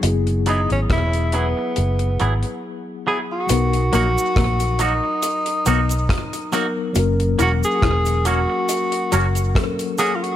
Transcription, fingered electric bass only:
X:1
M:4/4
L:1/16
Q:"Swing 16ths" 1/4=69
K:B
V:1 name="Fingered electric bass" clef=bass
F,,,3 G,,, E,,,3 z F,,,2 G,,, z4 z | B,,,2 A,,, z A,,,3 z3 B,,,2 z4 | F,,,2 E,,, z E,,,3 z3 F,,,2 z4 |]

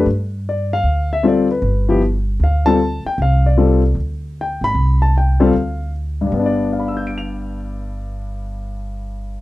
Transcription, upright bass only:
X:1
M:4/4
L:1/8
Q:"Swing" 1/4=153
K:Gmix
V:1 name="Upright bass" clef=bass
G,,4 D,,4 | G,,,4 D,,3 z | C,,4 D,,3 _A,,, | C,,4 D,,4 |
G,,,8- | G,,,8 |]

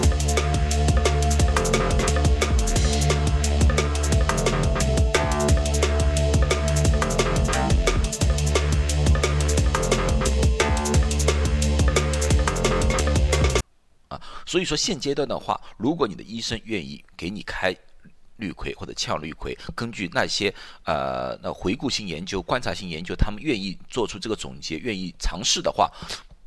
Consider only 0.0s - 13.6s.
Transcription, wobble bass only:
X:1
M:4/4
L:1/8
Q:1/4=176
K:Dm
V:1 name="Wobble bass" clef=bass
z8 | z F,,,3 z4 | z8 | z F,,,3 z2 D,,2 |
z8 | z F,,,3 C,, z3 | z8 | z F,,,3 z2 D,,2 |
z8 | z F,,,3 z4 |]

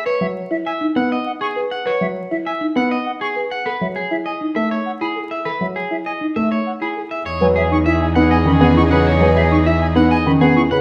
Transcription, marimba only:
X:1
M:3/4
L:1/16
Q:1/4=100
K:Alyd
V:1 name="Marimba"
B z2 E z D z4 B z | B z2 E z D z4 B z | A z2 E z D z3 E A z | A z2 E z D z3 E A z |
[K:E] z B z D E z D z C z E B | z B z D E z D z C z E B |]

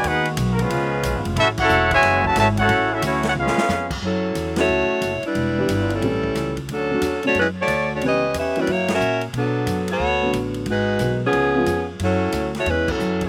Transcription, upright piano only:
X:1
M:4/4
L:1/8
Q:"Swing" 1/4=181
K:F#m
V:1 name="Upright piano"
z8 | z8 | z8 | z3 [F,A,CEA]3 z2 |
z [E,=G,B,D=G] z2 [E,G,A,CE]3 z | z [D,F,A,CF] z [D,F,A,CF] z4 | [E,=G,B,C=G] z2 [E,F,^A,CF] z4 | z4 z [D,F,A,B,F]3 |
z2 [^D,F,G,B,F] z2 [^E,G,B,C^E] z2 | z8 |]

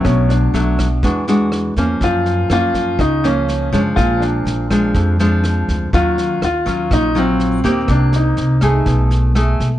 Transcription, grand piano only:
X:1
M:4/4
L:1/8
Q:1/4=122
K:Gblyd
V:1 name="Grand piano"
D =D4 z3 | F2 F2 E D2 D | F =D4 z3 | F2 F2 E C2 C |
=D E4 z3 |]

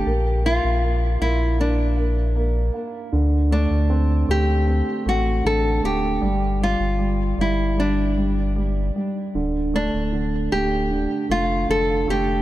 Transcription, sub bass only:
X:1
M:4/4
L:1/16
Q:1/4=78
K:Dm
V:1 name="Sub bass" clef=bass
B,,,3 B,,,3 B,,,8 z2 | D,,3 D,,3 D,,3 z A,,,2 A,,,2 D,,,2 | G,,,3 G,,,3 G,,,8 z2 | D,,,3 D,,,3 D,,,3 z F,,,2 F,,,2 F,,,2 |]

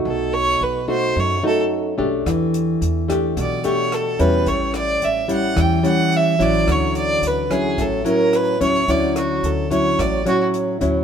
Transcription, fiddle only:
X:1
M:4/4
L:1/8
Q:1/4=109
K:D
V:1 name="Fiddle"
A c B =c ^c A z2 | z4 d c A B | c d e f g f e d | c d B ^G A _B =B c |
d F A c d F z2 |]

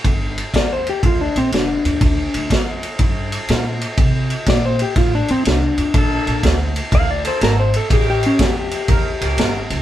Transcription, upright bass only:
X:1
M:4/4
L:1/8
Q:"Swing" 1/4=122
K:Dm
V:1 name="Upright bass" clef=bass
G,,,2 E,,2 D,, B,,, F,,, E,, | D,, D,, F,,2 G,,2 B,,2 | C,2 B,,2 A,, F,, C,, F,, | B,,, B,,, D,,2 D,,2 ^G,,,2 |
A,,,2 F,,2 E,, ^C,, G,,, C,, |]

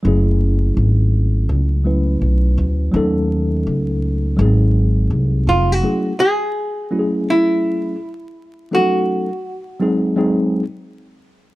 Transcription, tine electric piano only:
X:1
M:4/4
L:1/8
Q:"Swing 16ths" 1/4=83
K:F#m
V:1 name="Tine electric piano"
[F,A,CEG]4- [F,A,CEG] [F,A,CEB]3 | [F,A,C^DA]4 [F,G,B,^B,DG]4 | [F,A,CEG] z2 [F,A,CEFG]3 z2 | [^E,F,A,C^DA] z2 [F,G,^B,DG] [F,G,B,DG] z3 |]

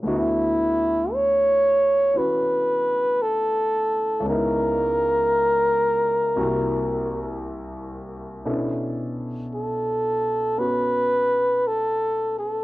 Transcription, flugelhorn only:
X:1
M:4/4
L:1/8
Q:"Swing" 1/4=57
K:D
V:1 name="Flugelhorn"
E2 c2 B2 A2 | _B6 z2 | z2 A2 B2 A A |]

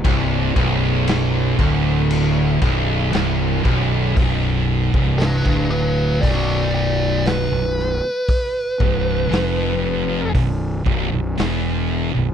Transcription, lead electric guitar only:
X:1
M:4/4
L:1/8
Q:1/4=58
K:Bphr
V:1 name="Lead electric guitar"
z8 | z2 [DB] [DB] [Fd] [Fd] B2- | B4 z4 |]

